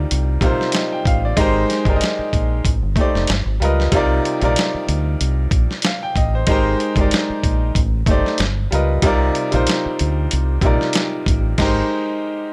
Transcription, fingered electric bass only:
0.12 0.37 C2 loud
0.42 0.56 A#1 medium
1.06 1.32 A1 medium
1.37 1.63 G#1 loud
1.86 1.98 G1 medium
2.19 muted fingered electric bass stroke soft
2.34 2.60 A#1 medium
2.65 2.79 A1 loud
2.82 2.94 G1 medium
3.15 3.27 F1 medium
3.29 3.43 G1 loud
3.45 3.58 G#1 medium
3.61 3.87 C#2 medium
3.93 4.19 C2 loud
4.42 4.54 A#1 medium
4.74 muted fingered electric bass stroke soft
4.89 5.15 D2 medium
5.21 5.47 C2 medium
5.52 5.66 A#1 medium
6.16 6.42 A1 medium
6.48 6.74 G#1 loud
6.96 7.09 G1 medium
7.30 muted fingered electric bass stroke medium
7.44 7.70 A#1 medium
7.76 8.02 A1 loud
8.07 8.21 G1 medium
8.40 8.66 G1 loud
8.72 8.98 C#2 medium
9.03 9.29 C2 medium
9.54 9.65 A#1 medium
9.86 muted fingered electric bass stroke medium
10.01 10.26 D2 medium
10.33 10.58 C2 medium
10.62 10.76 A#1 medium
11.27 11.53 A1 medium
11.59 11.81 G#1 loud

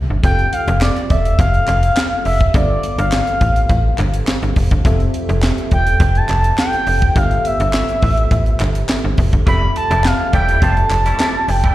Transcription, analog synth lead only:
0.24 0.54 G5 loud
0.53 0.81 F5 loud
0.82 1.12 D5 medium
1.10 1.39 E5 loud
1.39 2.22 F5 loud
2.25 2.56 E5 loud
2.54 2.98 D5 loud
2.99 4.10 F5 loud
5.73 6.19 G5 loud
6.17 6.59 A5 loud
6.59 7.18 G5 loud
7.17 7.47 F5 loud
7.46 9.18 E5 loud
9.48 9.74 B5 loud
9.77 10.07 A5 loud
10.06 10.34 F5 loud
10.34 10.61 G5 loud
10.63 11.51 A5 loud
11.49 11.74 G5 loud

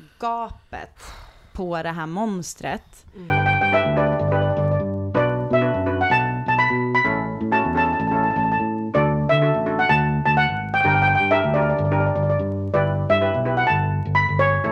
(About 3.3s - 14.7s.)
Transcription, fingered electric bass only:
3.30 3.53 G1 loud
3.61 3.80 G2 medium
3.85 4.13 D2 medium
4.19 4.48 G1 loud
4.57 4.75 G1 loud
4.80 5.07 G2 medium
5.14 5.43 B1 loud
5.50 5.69 B2 medium
5.74 6.02 F#2 medium
6.10 6.38 B1 loud
6.46 6.65 B1 medium
6.70 6.98 B2 medium
7.05 7.33 A1 loud
7.41 7.59 A2 medium
7.65 7.92 E2 medium
8.00 8.28 A1 loud
8.36 8.55 A1 loud
8.60 8.87 A2 medium
8.95 9.24 D2 loud
9.31 9.50 D3 medium
9.54 9.82 A1 medium
9.90 10.18 D2 loud
10.26 10.45 D2 medium
10.49 10.77 G#1 medium
10.84 11.13 G1 loud
11.20 11.39 G2 medium
11.44 11.72 D2 medium
11.79 12.08 G1 loud
12.16 12.34 G1 medium
12.39 12.67 G2 medium
12.74 13.03 G1 loud
13.09 13.29 G2 medium
13.34 13.62 B1 medium
13.70 13.98 G1 loud
14.05 14.24 G1 loud
14.29 14.57 G1 medium
14.64 14.71 A1 loud

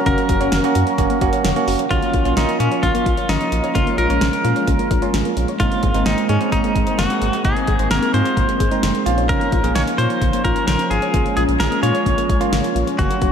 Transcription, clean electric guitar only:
0.06 1.41 A#4 loud
1.91 2.34 F4 medium
2.37 2.60 D#4 medium
2.60 2.84 C#4 medium
2.83 3.31 F4 medium
3.29 3.77 D#4 medium
3.75 3.98 F4 loud
3.98 5.33 A#4 loud
5.60 6.03 F4 medium
6.06 6.28 D#4 medium
6.29 6.51 C#4 medium
6.52 7.00 D#4 medium
6.99 7.42 F#4 medium
7.45 7.88 G#4 loud
7.91 8.14 A#4 loud
8.14 9.02 C5 medium
9.29 9.75 A#4 loud
9.75 9.82 C#5 loud
9.98 10.44 C5 loud
10.44 10.66 A#4 medium
10.67 10.91 A#4 medium
10.90 11.35 G#4 medium
11.37 11.43 G#4 medium
11.60 11.82 A#4 medium
11.83 12.48 C#5 medium
12.99 13.31 F#4 medium

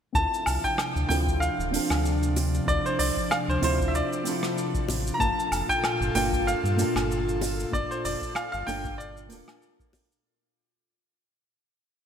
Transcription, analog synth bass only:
0.15 0.27 D2 loud
0.47 0.59 C2 medium
0.96 1.05 D2 medium
1.09 1.50 D2 loud
1.59 1.79 D1 medium
1.90 2.60 D2 loud
2.68 2.80 D2 medium
2.99 3.11 C2 medium
3.48 3.58 D2 medium
3.62 4.03 D2 loud
4.89 5.11 A1 medium
5.20 5.32 G1 medium
5.51 5.64 F1 medium
6.00 6.10 G1 medium
6.15 6.55 G1 loud
6.64 6.84 G2 loud
6.95 7.66 G1 loud
7.73 7.85 G1 medium
8.05 8.17 F1 medium
8.54 8.63 G1 medium
8.68 9.32 G1 loud
9.30 9.43 D1 medium

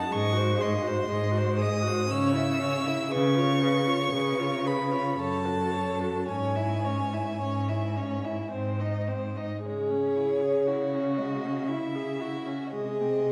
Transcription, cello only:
0.11 0.97 G#2 loud
1.08 1.97 G#2 medium
2.11 2.99 C#3 medium
3.12 4.01 C#3 loud
4.13 5.04 C#3 medium
5.17 6.14 F#2 medium
6.29 7.29 G#2 medium
7.42 8.39 G#2 medium
8.52 9.51 G#2 medium
9.64 12.75 C#3 medium
12.73 13.31 C3 medium

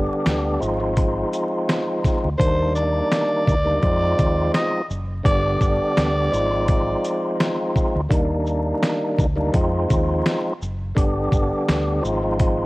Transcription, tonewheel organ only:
0.00 0.60 D3 loud
0.00 0.60 G3 medium
0.00 0.61 B3 medium
0.00 0.61 D4 medium
0.00 0.61 G4 loud
0.59 0.79 F3 medium
0.59 0.79 G#3 medium
0.59 0.80 C4 medium
0.59 0.80 D#4 medium
0.59 0.80 F4 loud
0.80 0.95 F3 medium
0.80 0.95 G#3 medium
0.80 0.96 C4 medium
0.80 0.96 D#4 medium
0.80 0.97 F4 loud
0.96 2.29 F3 medium
0.96 2.29 G#3 medium
0.96 2.29 C4 medium
0.96 2.30 D#4 medium
0.96 2.30 F4 loud
2.38 3.55 D#3 medium
2.38 3.55 G3 medium
2.38 3.55 A#3 medium
2.38 3.55 D4 medium
2.38 3.55 D#4 loud
3.64 3.84 D#3 loud
3.64 3.84 G3 medium
3.64 3.84 A#3 medium
3.64 3.84 D4 medium
3.64 3.82 D#4 loud
3.81 4.81 F3 medium
3.81 4.82 G#3 medium
3.81 4.82 C4 medium
3.81 4.82 D#4 medium
3.81 4.82 F4 loud
5.23 6.32 D3 medium
5.23 6.32 G3 medium
5.23 6.32 B3 medium
5.23 6.32 D4 medium
5.23 6.32 G4 loud
6.31 6.50 F3 loud
6.31 6.51 G#3 medium
6.31 6.51 C4 medium
6.31 6.51 D#4 medium
6.31 6.52 F4 loud
6.51 6.67 F3 medium
6.51 6.67 G#3 medium
6.51 6.67 C4 medium
6.51 6.68 D#4 medium
6.51 6.68 F4 loud
6.68 8.01 F3 medium
6.68 8.01 G#3 medium
6.68 8.01 C4 medium
6.68 8.01 D#4 medium
6.68 8.01 F4 loud
8.09 9.26 D#3 loud
8.09 9.26 G3 medium
8.09 9.26 A#3 medium
8.09 9.26 D4 medium
8.09 9.27 D#4 loud
9.36 9.55 D#3 loud
9.36 9.55 G3 medium
9.36 9.56 A#3 medium
9.36 9.56 D4 medium
9.36 9.53 D#4 loud
9.53 10.53 F3 medium
9.53 10.53 G#3 medium
9.53 10.53 C4 medium
9.53 10.53 D#4 medium
9.53 10.54 F4 loud
10.95 12.03 D3 loud
10.95 12.03 G3 medium
10.95 12.03 B3 medium
10.95 12.04 D4 medium
10.95 12.04 G4 loud
12.02 12.21 F3 loud
12.02 12.22 G#3 medium
12.02 12.22 C4 medium
12.02 12.23 D#4 medium
12.02 12.23 F4 loud
12.23 12.38 F3 medium
12.23 12.38 G#3 medium
12.23 12.39 C4 medium
12.23 12.39 D#4 medium
12.23 12.39 F4 loud
12.39 12.65 F3 medium
12.39 12.65 G#3 medium
12.39 12.65 C4 medium
12.39 12.65 D#4 medium
12.39 12.65 F4 loud

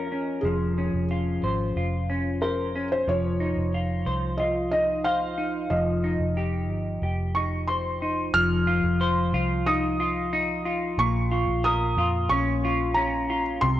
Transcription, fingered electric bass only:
0.00 0.40 F2 medium
0.43 0.90 F1 medium
0.93 1.40 F1 medium
1.43 1.74 G#1 medium
1.76 3.04 F1 medium
3.07 3.54 F1 medium
3.57 4.04 F1 medium
4.06 5.67 C2 medium
5.70 6.18 F1 medium
6.19 6.69 F1 medium
6.69 7.00 G1 medium
7.02 8.30 F1 medium
8.34 8.81 F1 loud
8.84 9.31 F1 medium
9.33 10.94 C2 medium
10.98 11.45 A#1 loud
11.47 11.95 A#1 loud
11.96 12.28 F2 medium
12.29 13.58 A#1 loud
13.62 13.80 C2 loud

